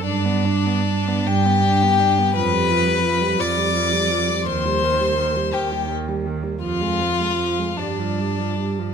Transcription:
<<
  \new Staff \with { instrumentName = "Violin" } { \time 6/8 \key g \phrygian \tempo 4. = 56 d''4. g''4. | b''4. d'''4. | c'''4. g''8 r4 | f''4. d''4. | }
  \new Staff \with { instrumentName = "Violin" } { \time 6/8 \key g \phrygian d'4. g'4. | b'4. d''4. | c''4. g'8 r4 | f'4. d'4. | }
  \new Staff \with { instrumentName = "Viola" } { \clef bass \time 6/8 \key g \phrygian d'16 b16 d'16 b16 d'16 b16 d'16 b16 d'16 b16 d'16 b16 | f16 g16 f16 g16 f16 g16 f16 g16 f16 g16 f16 g16 | ees16 g16 ees16 g16 ees16 g16 ees16 g16 ees16 g16 ees16 g16 | f16 aes16 f16 aes16 f16 aes16 g16 f16 g16 f16 g16 f16 | }
  \new Staff \with { instrumentName = "Cello" } { \clef bass \time 6/8 \key g \phrygian g,4. g,4. | f,4. f,4. | ees,4. ees,4. | f,4. g,4. | }
>>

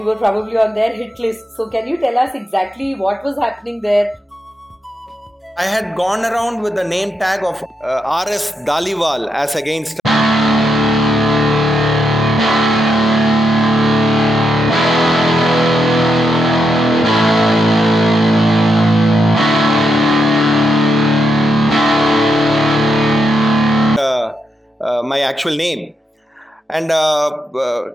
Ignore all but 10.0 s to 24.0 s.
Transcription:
\new Staff \with { instrumentName = "Distorted electric guitar" } { \clef bass \time 6/8 \key d \lydian \tempo 4. = 52 <d, a, d a fis'>2. | <d, a, d a fis'>2. | <e, b, e gis b e'>2. | <a, e a cis' e' a'>2. |
<d, a, d a fis'>2. | <d, a, d a fis'>2. | }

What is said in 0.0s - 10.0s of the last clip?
were probably on their hit list. So, can you tell us exactly what was happening there? I had gone around with the name tag of uh, RS Daliwal as against